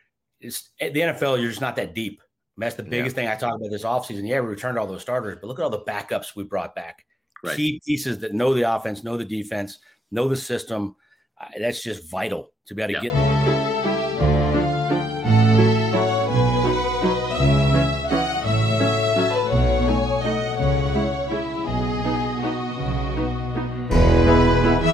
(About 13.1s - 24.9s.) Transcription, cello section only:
X:1
M:3/4
L:1/8
Q:1/4=166
K:Ddor
V:1 name="Cello section" clef=bass
^C,2 z4 | D,2 z4 | [K:Bmix] A,,2 z4 | B,,2 z4 |
C,2 z4 | A,,2 z4 | B,,2 z4 | C,2 z4 |
B,,2 B,,4 | C,2 B,,4 | B,,4- B,, E, |]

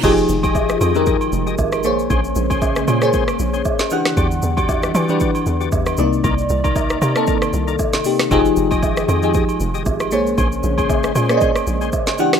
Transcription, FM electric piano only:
X:1
M:4/4
L:1/16
Q:"Swing 16ths" 1/4=116
K:Fm
V:1 name="FM electric piano"
[F,EGA]6 z [F,EGB]6 z [B,Acd]2- | [B,Acd]4 z3 [B,Acd]6 z [=E,=DG^f]2- | [=E,=DG^f]4 z3 [E,DG=B]6 z [C,_B,_E=d]2- | [C,B,E=d]4 z3 [C,B,E=A]6 z [C,B,EG]2 |
[F,EGA]6 z [F,EGA]6 z [B,Acd]2- | [B,Acd]4 z3 [B,Ac=de]6 z [=E,=DG^f]2 |]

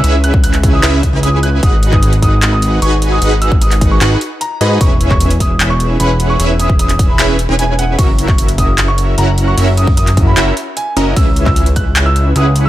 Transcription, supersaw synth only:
X:1
M:4/4
L:1/16
Q:1/4=151
K:G#m
V:1 name="Supersaw synth"
[CEGBe]8 [CEGBe]2 z [CEGBg]4- [CEGBg] | [DFGBf]12 [DFGBg]4 | [DFGBf]8 [DFGBf]2 z4 [DFGBd]2 | [CEe]12 [CEGBf]4 |
[CEGBe]8 [CEGBe]2 z [CEGBg]4- [CEGBg] | [CEFAe]12 [CEFAf]4 | [CEFAe]8 [CEFAe]2 z4 [CEFAd]2 | [CBe]12 [CEGBf]4 |]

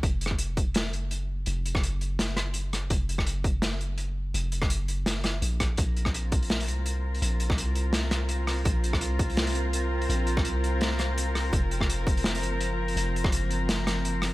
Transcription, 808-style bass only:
X:1
M:4/4
L:1/8
Q:"Swing 16ths" 1/4=167
K:Fphr
V:1 name="808-style bass" clef=bass
F,,,4- F,,, G,,,3 | F,,,2 G,,,6 | F,,,2 G,,,6 | F,,,2 G,,,4 B,,,2 |
B,,,4- B,,, C,,3 | B,,,2 C,,6 | B,,,2 C,,6 | B,,,2 C,,6 |
F,,,4- F,,, G,,,3 | F,,,2 G,,,6 |]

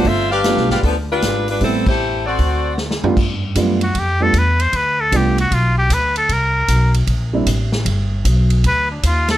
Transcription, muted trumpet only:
X:1
M:4/4
L:1/8
Q:"Swing" 1/4=154
K:Gmix
V:1 name="Muted trumpet"
z8 | z8 | z3 ^F G A B c | B A G ^F =F G B A |
_B3 z4 z | z4 B D F A |]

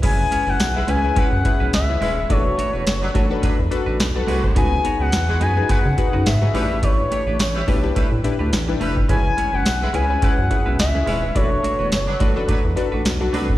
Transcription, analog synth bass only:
X:1
M:4/4
L:1/16
Q:"Swing 16ths" 1/4=106
K:F#m
V:1 name="Analog synth bass" clef=bass
F,,,2 z F,,, B,,,2 C,,2 F,, F,, z B,,, C,,2 ^D,,,2 | E,,,2 z E,,, F,,,2 A,,,2 E,, E,, z A,,, B,,,2 ^B,,,2 | C,,2 z C,, E,,2 F,,2 C, C, z F,, G,,2 A,,,2- | A,,,2 z A,,, A,,,2 B,,,2 A,, A,, z D,, A,,,2 ^E,,,2 |
F,,,2 z F,,, B,,,2 C,,2 F,, F,, z B,,, C,,2 ^D,,,2 | E,,,2 z E,,, F,,,2 A,,,2 E,, E,, z A,,, B,,,2 ^B,,,2 |]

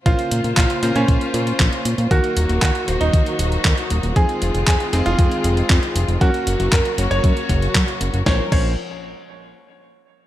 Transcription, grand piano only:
X:1
M:4/4
L:1/16
Q:1/4=117
K:Bbm
V:1 name="Grand piano"
F3 z F3 D8 z | G3 z G3 E8 z | A3 z A3 F8 z | G3 z B3 d8 z |
d z d2 z12 |]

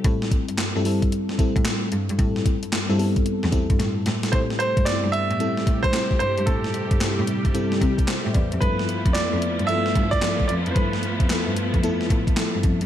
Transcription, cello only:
X:1
M:4/4
L:1/16
Q:"Swing 16ths" 1/4=112
K:Am
V:1 name="Cello" clef=bass
A,,2 z G,, G,, G,,2 z3 A,, A,, z2 G,, G,, | A,,2 z G,, G,, G,,2 z2 E,, z G,, A,,2 A,, z | A,,3 G,, z G,, z A,, z2 A,,2 z2 G,, G,, | A,,3 G,, z A,, z G,, z2 C,2 z A,, E,, F,, |
G,,3 F,, z F,, z G,, z2 G,,2 z2 F,, F,, | G,,3 F,, z G,, z F,, z2 A,,2 z G,, F,, G,, |]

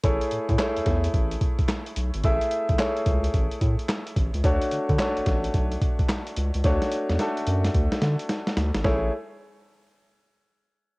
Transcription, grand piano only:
X:1
M:4/4
L:1/8
Q:"Swing 16ths" 1/4=109
K:A
V:1 name="Grand piano"
[A,EGc]2 [A,EGc]4 z2 | [A,EGe]2 [A,EGc]4 z2 | [A,DFc]2 [A,DFc]4 z2 | [A,DFc]2 [A,DFA]4 z2 |
[A,EGc] z6 z |]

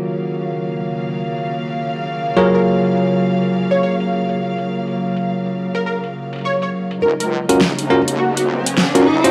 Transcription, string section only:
X:1
M:4/4
L:1/8
Q:"Swing 16ths" 1/4=103
K:Ebm
V:1 name="String section" clef=bass
[D,G,B,f]8- | [D,G,B,f]8- | [D,G,B,f]8 | [D,G,B,E]8 |]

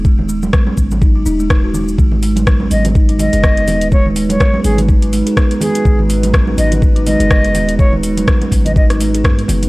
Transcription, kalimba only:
X:1
M:4/4
L:1/16
Q:"Swing 16ths" 1/4=124
K:G#m
V:1 name="Kalimba"
G, z G, z2 C z2 D F, D G, D, F F, z | G, z G, z2 C z2 D F, G, G B, B, B, z | G, z G, z2 C z2 D F, G, G z B, B, z | G, z G, z B, C z2 D F, G, G z B, B, z |
G, z G, z B, C z2 D F, G, G z B, B, z |]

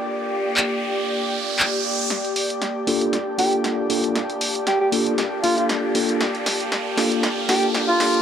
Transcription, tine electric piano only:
X:1
M:4/4
L:1/8
Q:"Swing 16ths" 1/4=117
K:Gm
V:1 name="Tine electric piano"
[B,DFGA]8 | z3 [B,DFGA] z [B,DFGA]2 [B,DFGA] | z3 [B,DFGA] z [B,DFGA]2 [B,DFGA] | z3 [B,DFGA] z [B,DFGA]2 [B,DFGA] |]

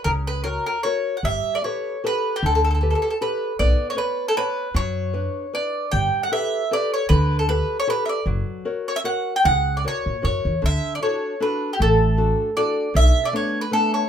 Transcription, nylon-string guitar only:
X:1
M:3/4
L:1/8
Q:"Swing" 1/4=154
K:Bm
V:1 name="Nylon-string guitar"
C,2 [F^Ac]2 [FAc]2 | G,2 [GAB]2 [GAB]2 | D,2 [GAB]2 [GAB]2 | B,2 [Bcd]2 [Bcd]2 |
F,2 [DBc]2 [Bd]2 | G,2 [GAB]2 [GAB]2 | D,2 [GAB]2 [GAB]2 | F,2 [F^Ac]2 [FAc]2 |
C,2 [F^Ac]2 [FAc]2 | D,2 [DFA]2 [DFA]2 | A,2 [DFA]2 [DFA]2 | B,,2 [A,B,D]2 [A,B,D]2 |]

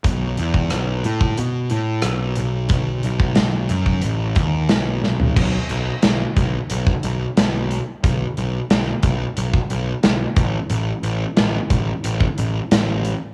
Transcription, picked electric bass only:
X:1
M:4/4
L:1/8
Q:1/4=90
K:Bmix
V:1 name="Picked electric bass" clef=bass
B,,, E,, B,,, A,, B,, A,, B,,, B,,, | B,,, B,,, B,,, F,, A,,, D,, B,,, B,,, | B,,, B,,, B,,, B,,, B,,, B,,, B,,,2 | B,,, B,,, B,,, B,,, B,,, B,,, B,,, A,,, |
A,,, A,,, A,,, A,,, A,,, A,,, A,,,2 |]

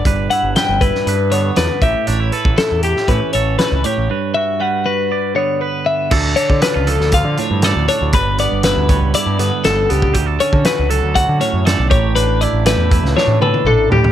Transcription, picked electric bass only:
X:1
M:4/4
L:1/16
Q:1/4=119
K:Glyd
V:1 name="Picked electric bass" clef=bass
G,,,2 z G,,, z G,,,2 z G,,4 E,, z A,,, z | A,,,2 z A,,, z E,,2 z A,, z A,,,2 z C,, z A,,, | z16 | D,,2 z D, z C,,2 D,,2 D, z G,,2 D,, z D,, |
G,,,3 G,,,2 D,,2 C,, z G,, G,, z G,,,2 C,,2 | D,,2 z D, z C,,2 D,,2 D, z F,,2 B,,, A,,,2- | A,,,3 A,,,2 E,,2 C,, z A,, A,, z A,,,2 A,,2 |]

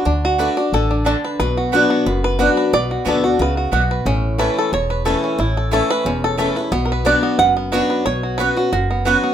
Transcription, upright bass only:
X:1
M:4/4
L:1/8
Q:"Swing" 1/4=180
K:Bm
V:1 name="Upright bass" clef=bass
D,,4 A,,,4 | B,,,4 F,,,4 | B,,,2 D,,2 C,,2 B,,,2 | A,,,4 E,,,4 |
A,,,4 E,,,4 | B,,,4 F,,,4 | B,,,4 F,,,4 |]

